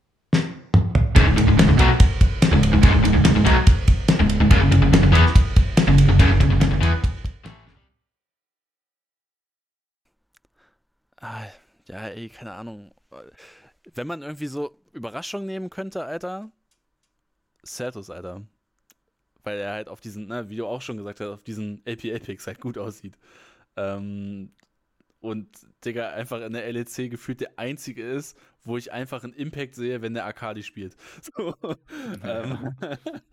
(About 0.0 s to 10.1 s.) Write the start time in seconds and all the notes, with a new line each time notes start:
0.33 snare
0.74 mid tom
0.95 floor tom
1.16 C#1 C#2 G#2, kick, ride
1.27 C#1 C#2 G#2
1.36 C#1 C#2 G#2, ride
1.47 C#1 C#2 G#2
1.58 C#1 C#2 G#2, snare, ride
1.69 C#1 C#2 G#2
1.79 B1 B2 F#3, ride
2.00 kick, ride
2.21 kick, ride
2.42 snare, ride
2.52 C#1 C#2 G#2
2.63 ride
2.73 C#1 C#2 G#2
2.83 C#1 C#2 G#2, kick, ride
2.93 C#1 C#2 G#2
3.03 C#1 C#2 G#2, ride
3.13 C#1 C#2 G#2
3.24 C#1 C#2 G#2, snare, ride
3.35 C#1 C#2 G#2
3.45 B1 B2 F#3, ride
3.67 kick, ride
3.88 kick, ride
4.08 snare, ride
4.20 C#1 C#2 G#2
4.29 ride
4.40 C#1 C#2 G#2
4.51 F#1 F#2 C#3, kick, ride
4.61 F#1 F#2 C#3
4.70 F#1 F#2 C#3, ride
4.81 F#1 F#2 C#3
4.91 F#1 F#2 C#3, snare, ride
5.02 F#1 F#2 C#3
5.12 E2 E3 B3, ride
5.26 snare
5.36 kick, ride
5.56 kick, ride
5.77 snare, ride
5.87 F#1 F#2 C#3
5.98 ride
6.07 F#1 F#2 C#3
6.19 F#1 F#2 C#3, kick, ride
6.28 F#1 F#2 C#3
6.40 F#1 F#2 C#3, kick, ride
6.49 F#1 F#2 C#3
6.59 F#1 F#2 C#3, snare, ride
6.70 F#1 F#2 C#3
6.81 E2 E3 B3, ride
7.04 kick, ride
7.25 kick, ride
7.44 A1 A2 E3 A3, snare, ride
7.65 F#1 F#2 C#3, snare
7.75 C2 C3 G3, floor tom